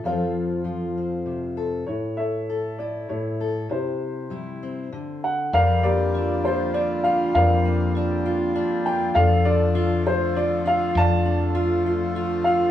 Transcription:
<<
  \new Staff \with { instrumentName = "Upright piano" } { \time 3/4 \key f \major \tempo 4 = 99 << { f''2~ f''8 r8 | cis''8 e''4 d''8 cis''4 | c''2~ c''8 ges''8 | \key g \dorian f''8 d''4 c''8 d''8 f''8 |
f''4 r4. g''8 | f''8 d''4 c''8 d''8 f''8 | a''4 r4. f''8 | } \\ { <a' c''>2~ <a' c''>8 r8 | <e' a'>8 <a' cis''>4. <e' a'>4 | <e' g'>2 r4 | <bes' d''>8 <g' bes'>4. r4 |
<bes' d''>4. r4. | <a' d''>8 <f' a'>4. r4 | <d'' f''>4. r4. | } >> }
  \new Staff \with { instrumentName = "Steel-string acoustic guitar" } { \time 3/4 \key f \major << { <f c' f' a'>4 f'8 c'4 a'8 | r4 a'8 e'4 a'8 | r4 e'8 c'8 r4 | \key g \dorian r8 bes8 d'8 f'8 d'8 f'8~ |
f'8 bes8 d'8 f'8 d'8 f'8~ | f'8 d'8 f'8 f'8 f'8 f'8~ | f'8 d'8 f'8 f'8 f'8 f'8 | } \\ { f,4 f4 c4 | a,2 a,4 | c4 g4 d4 | f,2. |
f,2. | f,2. | f,2. | } >> }
  \new Staff \with { instrumentName = "Vibraphone" } { \time 3/4 \key f \major r2. | r2. | r2. | \key g \dorian f8 d'8 f'8 bes8 f'8 d'8 |
f8 d'8 f'8 bes8 f'8 d'8 | f8 d'8 f'8 a8 f'8 d'8 | f8 d'8 f'8 a8 f'8 d'8 | }
  \new Staff \with { instrumentName = "Harmonium" } { \time 3/4 \key f \major r2. | r2. | r2. | \key g \dorian <d g bes f' g'>2.~ |
<d g bes f' g'>2. | <d f a f' a'>2.~ | <d f a f' a'>2. | }
  \new Staff \with { instrumentName = "Fretless electric bass" } { \clef bass \time 3/4 \key f \major r2. | r2. | r2. | \key g \dorian f,2. |
f,2. | f,2. | f,2. | }
>>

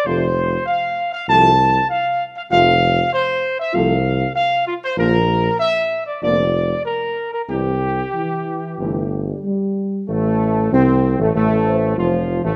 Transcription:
<<
  \new Staff \with { instrumentName = "Trumpet section" } { \time 4/4 \key f \major \tempo 4 = 96 c''4 f''8. f''16 a''4 f''8. f''16 | f''4 c''8. e''16 f''4 f''8 f'16 c''16 | bes'4 e''8. d''16 d''4 bes'8. bes'16 | g'2. r4 |
a4 c'8. a16 a4 f'8. a16 | }
  \new Staff \with { instrumentName = "French horn section" } { \time 4/4 \key f \major <a f'>8 r4. <a f'>8 r4. | <a f'>8 r4. <a f'>8 r4. | <bes f'>8 r4. <bes f'>8 r4. | <g c'>8 r8 e4 a8. g16 g4 |
r2 a'8 c''4. | }
  \new Staff \with { instrumentName = "Trombone section" } { \clef bass \time 4/4 \key f \major <c f>8 r4. <c f>8 r4. | <c f>8 r4. <c f>8 r4. | <d f>8 r4. <d f>8 r4. | <c e>8 r4. <c e>8 r4. |
a4 c'8. a16 a4 f8. a16 | }
  \new Staff \with { instrumentName = "Tuba" } { \clef bass \time 4/4 \key f \major f,,4 r4 c,4 r4 | f,,4 r4 c,4 r4 | bes,,4 r4 f,,4 r4 | c,4 r4 g,,4 r4 |
a,,4 c,8. a,,16 a,,4 f,,8. a,,16 | }
>>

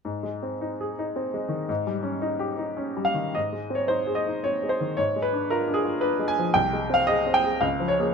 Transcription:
\new Staff \with { instrumentName = "Grand piano" } { \time 3/4 \key aes \major \tempo 4 = 111 << { r2. | r2 r8 f''8 | ees''8. des''16 c''8 ees''8 des''8 c''8 | des''8 ces''8 bes'8 aes'8 ces''8 aes''8 |
g''8. f''16 ees''8 g''8 f''8 des''8 | } \\ { \tuplet 3/2 { aes,8 aes8 c'8 ees'8 aes'8 ees'8 c'8 aes8 ees8 } | \tuplet 3/2 { aes,8 g8 des'8 ees'8 g'8 ees'8 des'8 g8 ees8 } | \tuplet 3/2 { aes,8 aes8 c'8 ees'8 aes'8 ees'8 c'8 aes8 ees8 } | \tuplet 3/2 { aes,8 aes8 d'8 f'8 d'8 f'8 d'8 aes8 f8 } |
\tuplet 3/2 { c,8 aes8 c'8 aes'8 c'8 aes'8 des,8 f8 <bes aes'>8 } | } >> }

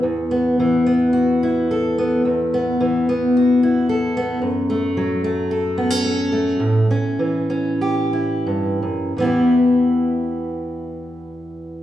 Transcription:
\new Staff \with { instrumentName = "Steel-string acoustic guitar" } { \time 4/4 \key e \dorian \tempo 4 = 108 << { r8 b4 b8 fis'8 e'8 a'8 b8 | r8 b4 b8 fis'8 e'8 a'8 b8 | r8 a4 a8 a'8 b16 cis'16 a'8 a8~ | a8 cis'4 cis'8 g'8 e'4. |
<e b e' g'>1 | } \\ { <e, e>4 e2. | e,4 e2. | fis,4 fis2. | a,4 e2 g,8 fis,8 |
e,1 | } >> }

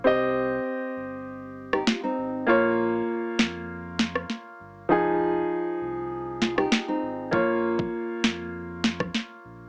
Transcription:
<<
  \new Staff \with { instrumentName = "Grand piano" } { \time 4/4 \key bes \dorian \tempo 4 = 99 <c' g' ees''>1 | <bes f' des''>1 | <f ees' aes'>1 | <bes f' des''>1 | }
  \new Staff \with { instrumentName = "Nylon-string guitar" } { \time 4/4 \key bes \dorian r2 r8. <ees' g'>16 f'16 <c' ees'>8. | r1 | r2 r8 f'16 <ees' g'>8 <c' ees'>8. | r1 | }
  \new Staff \with { instrumentName = "Sub bass" } { \clef bass \time 4/4 \key bes \dorian c,4 r8 g,,4. r8 aes,,8 | bes,,4 r8 f,4. r8 g,,8 | f,,4 r8 c,4. r8 aes,,8 | bes,,4 r8 f,4. r8 bes,,8 | }
  \new DrumStaff \with { instrumentName = "Drums" } \drummode { \time 4/4 r4 r4 r8. ss16 sn4 | r4 r8 sn8 r8 sn16 ss16 sn4 | r4 r4 r8 sn16 ss16 sn4 | bd8. bd16 r8 sn8 r8 sn16 <bd ss>16 sn4 | }
>>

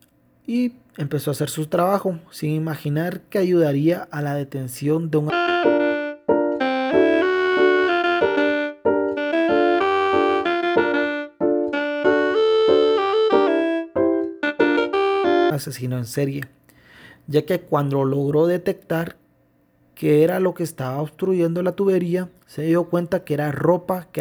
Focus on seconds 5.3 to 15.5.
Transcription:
<<
  \new Staff \with { instrumentName = "Upright piano" } { \time 4/4 \key bes \lydian \tempo 4 = 188 r4 <d' f' bes'>8 r4. <d' f' bes'>8 r8 | r4 <d' fis' a'>8 r4. <d' fis' a'>8 r8 | r4 <d' g' bes'>8 r4. <d' g' bes'>8 r8 | r4 <d' f' a'>8 r4. <d' f' a'>8 r8 |
r4 <d' f' bes'>8 r4. <d' f' a'>8 r8 | r4 <d' fis' a'>8 r4. <d' fis' c''>8 r8 | r4 <d' g' bes'>8 r4. <e' g' c''>8 r8 | r4 <d' f' bes'>8 r4. <d' f' g'>8 r8 | }
  \new Staff \with { instrumentName = "Alto saxophone" } { \time 4/4 \key bes \lydian f'8 f'8 d'8 d'4 r4. | c'4 e'4 fis'2 | f'8 f'8 d'8 d'4 r4. | d'8 e'8 f'4 g'2 |
f'8 f'8 d'8 d'4 r4. | d'4 fis'4 a'2 | g'8 a'8 g'8 e'4 r4. | r8 d'8 d'8 bes'8 g'4 f'4 | }
>>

